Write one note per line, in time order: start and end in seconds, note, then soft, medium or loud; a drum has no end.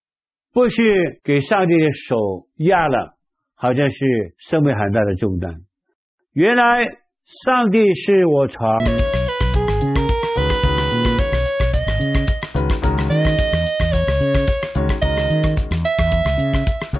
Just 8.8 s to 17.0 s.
8.80 8.96 A#2 medium
8.80 9.05 D#3 medium
8.80 9.05 G#3 medium
8.80 9.06 C#4 medium
8.80 9.06 F#4 medium
8.80 9.06 B4 medium
8.85 9.30 C#5 loud
8.85 kick medium
8.85 cross-stick medium
8.85 closed hi-hat soft
8.98 muted fretless electric bass stroke soft
8.98 kick loud
8.98 closed hi-hat medium
9.13 9.25 B1 medium
9.13 cross-stick medium
9.13 closed hi-hat soft
9.26 9.55 B4 medium
9.26 closed hi-hat medium
9.40 9.64 B1 medium
9.40 kick medium
9.40 cross-stick medium
9.40 closed hi-hat soft
9.54 9.98 G#4 medium
9.54 kick medium
9.54 closed hi-hat medium
9.67 9.80 G#1 medium
9.67 cross-stick medium
9.67 closed hi-hat soft
9.81 10.05 C#3 medium
9.81 closed hi-hat medium
9.96 10.39 A#4 medium
9.96 kick medium
9.96 cross-stick medium
10.09 kick loud
10.09 closed hi-hat medium
10.22 cross-stick medium
10.22 closed hi-hat soft
10.35 10.49 C#2 medium
10.35 10.53 D#3 medium
10.35 10.54 G#3 medium
10.35 10.54 C#4 medium
10.35 10.54 F#4 medium
10.35 10.54 B4 medium
10.35 11.21 B4 loud
10.35 closed hi-hat medium
10.49 kick medium
10.49 cross-stick medium
10.49 closed hi-hat soft
10.63 10.87 C#2 medium
10.63 11.34 D#3 medium
10.63 11.34 G#3 medium
10.63 11.34 C#4 medium
10.63 11.34 F#4 medium
10.63 11.34 B4 medium
10.63 kick medium
10.63 closed hi-hat medium
10.77 cross-stick medium
10.77 closed hi-hat soft
10.91 11.15 A#2 medium
10.91 closed hi-hat medium
11.05 kick medium
11.05 cross-stick medium
11.05 closed hi-hat soft
11.19 11.73 C#5 medium
11.19 kick loud
11.19 closed hi-hat medium
11.32 11.44 B1 medium
11.32 cross-stick medium
11.32 closed hi-hat soft
11.46 closed hi-hat medium
11.60 11.83 B1 medium
11.60 kick medium
11.60 cross-stick medium
11.60 closed hi-hat soft
11.73 12.52 D#5 medium
11.73 kick medium
11.73 closed hi-hat medium
11.86 11.99 G#1 medium
11.86 cross-stick medium
11.86 closed hi-hat soft
12.00 12.24 C#3 medium
12.00 closed hi-hat medium
12.15 kick medium
12.15 cross-stick medium
12.15 closed hi-hat soft
12.27 kick loud
12.27 closed hi-hat medium
12.42 cross-stick medium
12.42 closed hi-hat soft
12.54 12.67 C#2 medium
12.54 12.73 D#3 medium
12.54 12.73 G#3 medium
12.54 12.73 C#4 medium
12.54 12.73 F#4 medium
12.54 12.73 B4 medium
12.54 closed hi-hat medium
12.70 kick medium
12.70 cross-stick medium
12.82 13.07 C#2 medium
12.82 13.53 D#3 medium
12.82 13.53 G#3 medium
12.82 13.53 C#4 medium
12.82 13.53 F#4 medium
12.82 13.53 A#4 medium
12.82 kick medium
12.82 closed hi-hat medium
12.98 cross-stick medium
12.98 closed hi-hat soft
13.10 13.34 D#3 medium
13.10 13.94 D#5 loud
13.10 closed hi-hat medium
13.25 kick medium
13.25 cross-stick medium
13.25 closed hi-hat soft
13.39 kick loud
13.39 closed hi-hat medium
13.52 13.64 E2 medium
13.52 cross-stick medium
13.52 closed hi-hat soft
13.66 closed hi-hat medium
13.80 14.03 E2 medium
13.80 kick medium
13.80 cross-stick medium
13.80 closed hi-hat soft
13.92 14.75 C#5 medium
13.92 kick medium
13.92 closed hi-hat medium
14.07 14.19 C#2 medium
14.07 cross-stick medium
14.07 closed hi-hat soft
14.20 14.44 C#3 medium
14.20 closed hi-hat medium
14.34 kick medium
14.34 cross-stick medium
14.47 kick loud
14.47 closed hi-hat medium
14.62 cross-stick medium
14.62 closed hi-hat soft
14.75 14.87 C#2 medium
14.75 14.93 D#3 medium
14.75 14.93 G#3 medium
14.75 14.93 C#4 medium
14.75 14.93 F#4 medium
14.75 14.94 C#5 medium
14.75 closed hi-hat medium
14.89 kick medium
14.89 cross-stick medium
14.89 closed hi-hat soft
15.02 15.26 C#2 medium
15.02 15.72 D#3 medium
15.02 15.72 G#3 medium
15.02 15.73 C#4 medium
15.02 15.73 F#4 medium
15.02 15.73 A#4 medium
15.02 15.53 D#5 loud
15.02 kick medium
15.02 closed hi-hat medium
15.17 cross-stick medium
15.17 closed hi-hat soft
15.30 15.54 D#3 medium
15.30 closed hi-hat medium
15.43 kick medium
15.43 cross-stick medium
15.43 closed hi-hat soft
15.57 kick loud
15.57 closed hi-hat medium
15.71 15.83 E2 medium
15.71 cross-stick medium
15.71 closed hi-hat soft
15.85 16.91 E5 loud
15.85 closed hi-hat medium
15.98 16.22 E2 medium
15.98 kick medium
15.98 cross-stick medium
15.98 closed hi-hat soft
16.12 kick medium
16.12 closed hi-hat medium
16.25 16.37 C#2 medium
16.25 cross-stick medium
16.25 closed hi-hat soft
16.38 16.62 C#3 medium
16.38 closed hi-hat medium
16.53 kick medium
16.53 cross-stick medium
16.53 closed hi-hat soft
16.67 kick loud
16.67 closed hi-hat medium
16.81 cross-stick medium
16.81 closed hi-hat soft
16.93 17.00 C#2 medium
16.93 17.00 D#3 medium
16.93 17.00 G#3 medium
16.93 17.00 C#4 medium
16.93 17.00 F#4 medium
16.93 17.00 C#5 medium
16.93 closed hi-hat medium